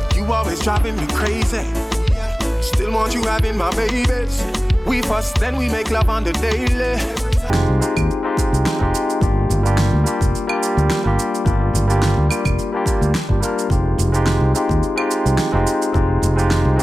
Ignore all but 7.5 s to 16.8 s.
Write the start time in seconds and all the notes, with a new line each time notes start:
Already playing: F1 G#3 C4 D#4 F4 G4
7.54 snare, shaker
7.69 C2
7.80 G#3 C4 D#4 F4 G4, shaker
7.97 D#2, kick, claves, shaker
8.11 shaker
8.23 G#3 C4 D#4 F4 G4
8.37 kick, shaker
8.52 C2, shaker
8.66 snare, shaker
8.79 F1 G#3 C4 D#4 F4 G4, kick
8.95 shaker
9.10 shaker
9.20 G1 G3 A#3 D4 F4 G4, kick, shaker
9.49 G1, shaker
9.63 G3 A#3 D4 F4 G4, shaker
9.78 snare, shaker
9.93 D2
10.04 G3 A#3 D4 F4 G4, shaker
10.21 F1, kick, shaker
10.35 shaker
10.47 G3 A#3 D4 F4 G4, claves
10.63 shaker
10.77 D2, shaker
10.90 snare, shaker
11.04 G1 G3 A#3 D4 F4 G4
11.19 shaker
11.35 shaker
11.44 G1 G3 A#3 D4 F4 G4, kick, shaker
11.73 G1, shaker
11.88 G3 A#3 D4 F4 G4, shaker
12.02 snare, shaker
12.17 D2
12.29 G3 A#3 D4 F4 G4, claves, shaker
12.45 F1, kick, claves, shaker
12.59 shaker
12.73 G3 A#3 D4 F4
12.77 G4
12.85 G3 A#3 D4 F4 G4, kick, shaker
13.01 D2, shaker
13.15 snare, shaker
13.28 G1 G3 A#3 D4 F4 G4, kick
13.41 G3 A#3 D4 F4 A#4, shaker
13.59 shaker
13.69 F1 G#3 C4 D#4 F4 G4, kick, shaker
13.98 F1, shaker
14.12 G#3 C4 D#4 F4, shaker
14.16 G4
14.26 snare, shaker
14.41 C2
14.54 G#3 C4 D#4 F4 G4, shaker
14.69 D#2, kick, shaker
14.83 shaker
14.96 G#3 C4 D#4 F4 G4, claves
15.11 shaker
15.25 C2, shaker
15.38 snare, shaker
15.52 F1 G#3 C4 D#4 F4 G4
15.67 shaker
15.82 shaker
15.92 F1 G#3 C4 D#4 F4 G4, kick, shaker
16.22 F1, shaker
16.36 G#3 C4 D#4 F4 G4, shaker
16.51 snare, shaker
16.65 C2
16.76 G#3 C4 D#4 F4, shaker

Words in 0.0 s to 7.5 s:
you always driving me crazy. Still want you having my babies. We fuss, then we make love on the daily.